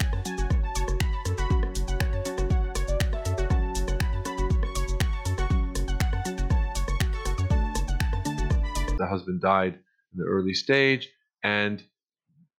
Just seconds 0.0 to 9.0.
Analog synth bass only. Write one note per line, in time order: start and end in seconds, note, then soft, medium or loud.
0.13 0.20 F#2 medium
0.38 0.45 F#1 medium
0.75 0.83 F#1 medium
0.88 0.95 F#1 medium
1.25 1.33 F#2 loud
1.38 1.45 F#1 medium
1.75 1.83 F#1 medium
1.88 1.95 F#1 medium
2.13 2.20 F#2 medium
2.38 2.45 F#1 medium
2.75 2.83 F#1 loud
2.88 2.95 F#1 medium
3.25 3.33 F#2 loud
3.38 3.45 F#1 medium
3.75 3.83 F#1 medium
3.88 3.95 F#1 medium
4.13 4.20 F#2 medium
4.38 4.45 F#1 medium
4.75 4.83 F#1 medium
4.88 4.95 F#1 medium
5.25 5.33 F#2 loud
5.38 5.45 F#1 medium
5.75 5.83 F#1 medium
5.88 5.95 F#1 medium
6.13 6.20 F#2 medium
6.38 6.46 F#1 medium
6.75 6.83 F#1 medium
6.88 6.96 F#1 medium
7.25 7.33 F#1 loud
7.38 7.46 F#2 medium
7.75 7.83 F#1 medium
7.88 7.96 F#1 medium
8.13 8.21 F#2 medium
8.38 8.46 F#1 medium
8.75 8.83 F#1 medium
8.88 8.95 F#1 medium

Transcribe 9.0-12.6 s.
the husband died in the early stage, and